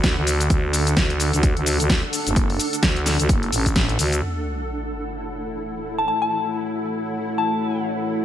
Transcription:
Already playing: fm bass D2, ambient pad D4 A4 F#5
0.04 kick, snare, closed hi-hat, shaker
0.17 fm bass D2
0.27 open hi-hat, shaker
0.40 closed hi-hat, shaker
0.50 fm bass D2, kick, closed hi-hat, shaker
0.73 open hi-hat, shaker
0.87 closed hi-hat, shaker
0.97 fm bass D2, kick, snare, closed hi-hat, shaker
1.10 closed hi-hat
1.20 open hi-hat, shaker
1.33 fm bass D2, closed hi-hat, shaker
1.43 kick, closed hi-hat, shaker
1.57 fm bass D2, closed hi-hat
1.66 open hi-hat, shaker
1.80 fm bass D2, closed hi-hat, shaker
1.90 kick, snare, closed hi-hat, shaker
2.13 open hi-hat, shaker
2.26 fm bass F#1, closed hi-hat, shaker
2.36 kick, closed hi-hat, shaker
2.50 open hi-hat
2.59 open hi-hat, shaker
2.73 closed hi-hat, shaker
2.83 fm bass D2, kick, snare, closed hi-hat, shaker
2.96 closed hi-hat
3.06 snare, open hi-hat, shaker
3.19 fm bass D2, closed hi-hat, shaker
3.29 fm bass F#1, kick, closed hi-hat, shaker
3.43 closed hi-hat
3.52 fm bass A1, open hi-hat, shaker
3.66 kick, closed hi-hat, shaker
3.76 kick, snare, closed hi-hat, shaker
3.89 closed hi-hat
3.99 fm bass D2, open hi-hat, shaker
4.12 closed hi-hat, shaker
4.22 analog synth pad A3 E4 C#5 F#5, ambient pad E4, sub drop
5.98 synth bell A5
6.08 synth bell A5
6.22 synth bell A5
7.38 synth bell A5

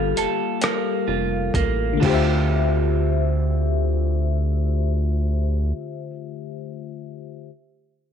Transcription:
Already playing: analog synth bass G1, clean electric guitar D3 G3 F4, fm electric piano G3 A#3 G4 A4 F5
0.17 analog synth bass F1, clean electric guitar A4, closed hi-hat
0.61 clean electric guitar A#3, cross-stick, closed hi-hat
1.08 analog synth bass F1, clean electric guitar F4
1.54 analog synth bass A1, clean electric guitar A#3, kick, closed hi-hat
1.93 fm electric piano D3 A3
2.00 analog synth bass D2, clean electric guitar D3 C4 F4, fm electric piano F4, kick, crash
2.05 clean electric guitar G4, fm electric piano G4
2.10 fm electric piano C5
2.14 fm electric piano E5

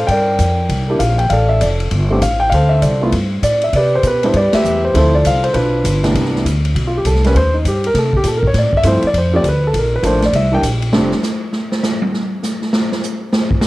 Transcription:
0.07 upright bass G2, grand piano D5 G5, kick, ride
0.11 grand piano A#4
0.39 upright bass F2, kick, hi-hat pedal, ride
0.69 upright bass C2, kick, ride
0.88 grand piano A#3 D4 E4 G4
0.99 upright bass A#1, grand piano F5, kick, hi-hat pedal, ride
1.18 grand piano G5, ride
1.30 upright bass A1, grand piano A4 D5 F5, kick, ride
1.49 grand piano E5
1.61 upright bass F1, grand piano D5, kick, hi-hat pedal, ride
1.80 ride
1.91 upright bass G1, kick, ride
2.10 grand piano A3 C4 D4 G4
2.22 upright bass A1, grand piano F5, kick, hi-hat pedal, ride
2.40 grand piano G5
2.50 upright bass D2, grand piano F5, kick, ride
2.54 grand piano A4 C5
2.69 grand piano E5
2.82 upright bass C2, grand piano D5, kick, hi-hat pedal, ride
3.02 grand piano A3 B3 E4 F4
3.12 upright bass G2, kick, ride
3.42 upright bass A2, grand piano D5, kick, hi-hat pedal, ride
3.62 grand piano E5, ride
3.73 upright bass C3, grand piano D5, kick, ride
3.77 grand piano G4 B4
3.95 grand piano C5
4.03 upright bass B2, kick, hi-hat pedal, ride
4.07 grand piano B4
4.23 grand piano G3 B3 D4 E4 C5, ride
4.33 upright bass G2, grand piano B4 D5, kick, ride
4.37 grand piano G4
4.53 grand piano G4 B4 E5, muted upright bass stroke, snare, ride
4.64 upright bass E2, hi-hat pedal
4.85 grand piano C5
4.94 upright bass D2, grand piano F3 A3 C4 E4 F4 A4 C5, kick, ride
5.15 grand piano D5
5.24 upright bass C2, grand piano F5, kick, hi-hat pedal, ride
5.44 grand piano C5, ride
5.54 upright bass B1, grand piano D4 F4 B4, kick, ride
5.84 upright bass G1, kick, hi-hat pedal, ride
6.03 grand piano C2 E3 G3 B3 D4, snare, ride
6.14 upright bass C2, kick, ride
6.25 snare
6.36 snare
6.45 upright bass D2, kick, hi-hat pedal, ride
6.65 ride
6.75 upright bass B1, kick, ride
6.87 grand piano F4
6.97 grand piano G4
7.05 upright bass C2, grand piano A4, kick, hi-hat pedal, ride
7.15 snare
7.24 grand piano G3 A3 A#3 C#4 B4, snare, ride
7.35 upright bass D#2, grand piano C5, kick, ride
7.54 grand piano D#4
7.65 upright bass G2, grand piano G4, kick, hi-hat pedal, ride
7.84 grand piano A#4, ride
7.94 upright bass C3, kick, snare, ride
7.99 grand piano A4
8.13 grand piano G4, kick
8.24 upright bass A#2, grand piano A4, kick, hi-hat pedal, ride
8.37 grand piano A#4
8.43 kick
8.47 grand piano C#5
8.54 upright bass A2, kick, snare, ride
8.59 grand piano D5
8.73 muted upright bass stroke, kick
8.77 grand piano E5
8.83 upright bass G2, grand piano F3 A3 C4 E4, kick, hi-hat pedal, ride
8.87 grand piano C5
9.02 muted upright bass stroke, ride
9.07 grand piano D5
9.14 upright bass F2, kick, ride
9.18 grand piano C5
9.33 grand piano F3 A3 C4 G4 D5
9.44 upright bass D2, kick, hi-hat pedal, ride
9.48 grand piano B4
9.67 grand piano A4
9.73 upright bass A#1, kick, ride
9.78 grand piano A#4
9.96 grand piano B4
10.03 upright bass A1, grand piano F3 A3 A#3 D4, kick, hi-hat pedal, ride
10.07 grand piano C5
10.22 grand piano D5, snare, ride
10.33 upright bass C2, grand piano E5, kick, ride
10.52 grand piano E3 G3 A#3 D4 G5
10.63 upright bass A#1, kick, hi-hat pedal, ride
10.82 ride
10.92 upright bass F1, grand piano G3 A3 C4 D4, snare
11.12 snare
11.23 snare, hi-hat pedal
11.52 snare
11.72 snare
11.83 snare, hi-hat pedal
12.02 high tom
12.14 snare
12.43 snare, hi-hat pedal
12.62 snare
12.73 snare
12.92 snare
13.03 hi-hat pedal
13.33 snare
13.51 kick
13.61 snare, hi-hat pedal

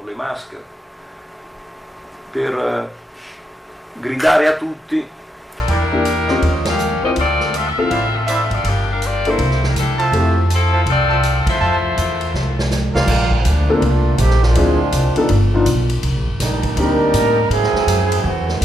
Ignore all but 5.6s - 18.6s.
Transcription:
5.68 upright bass E2, saxophone section G3 D4 E4 A#4, trumpet section E4 A#4 D5 G5, ride
5.92 grand piano A#3 D4 E4 G4
6.05 hi-hat pedal, ride
6.28 grand piano C4 C#4 F4 G4, trumpet section F4 C5 C#5 D#5, snare
6.42 upright bass D#2, ride
6.65 saxophone section C#4 G4 A#4 F5, snare, ride
6.79 hi-hat pedal
7.02 grand piano C4 E4 F4 C5, saxophone section C#4 G4 A#4 D#5, muted upright bass stroke
7.16 upright bass D2, saxophone section C4 F4 A4 D5, ride
7.40 snare
7.54 saxophone section C4 F4 A4 E5, hi-hat pedal, ride
7.70 saxophone section E5
7.77 grand piano C4 E4 F4 A4, saxophone section C4 A4 E5 F5, muted upright bass stroke
7.90 upright bass A1, trumpet section E4 C5 D5 F5, ride
8.15 saxophone section C4 F4 A4 E5
8.27 trumpet section E4 C5 D5 E5, hi-hat pedal, ride
8.50 upright bass G#1, saxophone section C4 F4 A4 D5, ride
8.64 upright bass G1, saxophone section F3 A#3 D4, ride
8.68 saxophone section G4
8.91 saxophone section G3 D4 F4 A#4
9.02 saxophone section A#3 F4 G4 D5, hi-hat pedal, ride
9.25 grand piano A#3 D4 E4 A4, saxophone section A#3 E4 G4 C5, ride
9.38 upright bass C2, ride
9.51 snare
9.64 saxophone section G3 D4 E4 A#4, snare
9.75 upright bass C3, saxophone section G3 D4, hi-hat pedal, ride
9.79 saxophone section E4 A4
9.98 trumpet section F4 C5 E5 A5, ride
10.12 upright bass F2, grand piano A3 C4 E4 G4, ride
10.50 saxophone section C4, hi-hat pedal, ride
10.55 saxophone section F3 E4 A4
10.72 trumpet section F4 C5 E5 A5
10.86 upright bass C2, ride
10.90 saxophone section C4 F4 A4 D5
11.09 trumpet section F4 C5 E5 A5
11.23 hi-hat pedal, ride
11.46 saxophone section A3 E4 F4 C5, muted upright bass stroke, kick, ride
11.60 upright bass F2, trumpet section F4 C5 E5 A5
11.97 upright bass E2, hi-hat pedal, ride
12.21 ride
12.34 upright bass C2, snare
12.59 snare
12.71 snare, hi-hat pedal
12.94 upright bass C2, trumpet section F4 A#4 D5 F5, snare
13.07 upright bass A#1, kick, snare, crash
13.31 kick
13.40 trombone section C4
13.45 upright bass D2, trombone section F3 A3 A#3 D4, hi-hat pedal, ride
13.69 grand piano A#3 C4 D4 F4 A4
13.82 upright bass C2, trombone section A3 A#3 D4 F4, ride
14.18 upright bass A#1, trombone section D#3 A3 C4 G4, hi-hat pedal, ride
14.30 snare
14.43 trombone section G#3 C4 D4 F4, snare
14.55 upright bass D2, grand piano F3 C4 D4 E4 G#4, ride
14.92 upright bass C2, hi-hat pedal, ride
15.16 grand piano F3 B3 D4 D#4 A4, muted upright bass stroke, ride
15.29 upright bass G1, ride
15.54 grand piano F3 B3 D4 D#4 F4
15.66 upright bass B1, hi-hat pedal, ride
15.89 ride
16.03 upright bass C2, ride
16.16 upright bass A#1
16.27 upright bass G1
16.40 upright bass A#1, trombone section G3 A#3 D4 D#4, snare, hi-hat pedal, ride
16.63 kick, ride
16.76 upright bass D2, trombone section G3 D4 D#4 A#4, grand piano A#3 C4 D4 D#4 G4, ride
17.14 upright bass A2, hi-hat pedal, ride
17.50 upright bass G#2, trombone section F#3 C4 E4 G#4, ride
17.63 snare
17.73 muted upright bass stroke, snare
17.87 upright bass F#2, hi-hat pedal, ride
18.12 ride
18.24 upright bass E2, trombone section E3 B3 C4 F#4
18.48 snare
18.61 upright bass D2

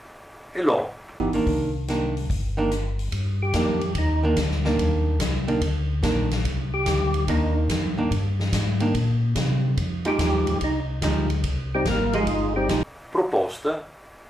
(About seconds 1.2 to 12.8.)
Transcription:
Already playing: hollow-body jazz guitar E3 B3 D#4
1.33 tonewheel organ G1, hollow-body jazz guitar D#3 A#3 D4, open hi-hat
1.46 tonewheel organ C2, kick, open hi-hat
1.88 hollow-body jazz guitar D#3 A#3 D4, snare, closed hi-hat
2.17 open hi-hat
2.29 tonewheel organ G1, kick, open hi-hat
2.57 hollow-body jazz guitar D#3 A#3 D4
2.71 cross-stick, closed hi-hat
2.99 open hi-hat
3.12 tonewheel organ G2, kick, ride
3.42 tonewheel organ G4
3.53 tonewheel organ F2, hollow-body jazz guitar D#3 A#3 D4, kick, snare, hi-hat pedal, ride
3.81 ride
3.95 tonewheel organ D#2 D#4, kick, ride
4.23 hollow-body jazz guitar D#3 A#3 D4
4.36 tonewheel organ D2, kick, snare, hi-hat pedal, ride
4.51 snare
4.65 hollow-body jazz guitar D#3 A#3 D4, snare
4.78 tonewheel organ D#2, kick, ride
5.20 tonewheel organ C2, kick, snare, hi-hat pedal, ride
5.48 hollow-body jazz guitar D#3 A#3 D4, ride
5.61 tonewheel organ D2, kick, ride
6.03 tonewheel organ A#1, hollow-body jazz guitar D#3 A#3 D4, kick, snare, hi-hat pedal, ride
6.31 snare, ride
6.44 tonewheel organ C2, kick, ride
6.74 tonewheel organ G4
6.86 tonewheel organ D2, kick, snare, hi-hat pedal, ride
7.14 ride
7.27 tonewheel organ D#2 D#4, hollow-body jazz guitar D#3 A#3 D4, kick, ride
7.69 tonewheel organ F2, kick, snare, hi-hat pedal, ride
7.97 tonewheel organ F2, hollow-body jazz guitar D#3 A#3 D4
8.10 tonewheel organ G2, kick, ride
8.40 snare
8.53 tonewheel organ G#2, kick, snare, hi-hat pedal, ride
8.80 hollow-body jazz guitar D#3 A#3 D4, ride
8.94 tonewheel organ A#2, kick, ride
9.35 tonewheel organ C3, kick, snare, hi-hat pedal, ride
9.77 tonewheel organ F2, kick, ride
10.05 hollow-body jazz guitar F3 G#3 D#4 G4, tonewheel organ G4, ride
10.19 tonewheel organ D#2, kick, snare, hi-hat pedal, ride
10.47 tonewheel organ D#2, ride
10.60 tonewheel organ C2 D#4, kick, ride
11.02 tonewheel organ D2, hollow-body jazz guitar F3 G#3 D#4 G4, kick, snare, hi-hat pedal, ride
11.30 ride
11.43 tonewheel organ C2, kick, ride
11.74 tonewheel organ G3 C4 D#4 G4
11.85 tonewheel organ G#1 A#3 A#4, kick, snare, hi-hat pedal, ride
12.13 hollow-body jazz guitar F3 G#3 D#4 G4, tonewheel organ G#3 D#4 F4 G#4, ride
12.27 tonewheel organ G1, kick, ride
12.56 tonewheel organ G3 C4 D#4 G4
12.69 tonewheel organ A#1, hollow-body jazz guitar F3 G#3 D#4 G4, kick, snare, hi-hat pedal, ride

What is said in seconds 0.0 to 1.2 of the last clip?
e l'ho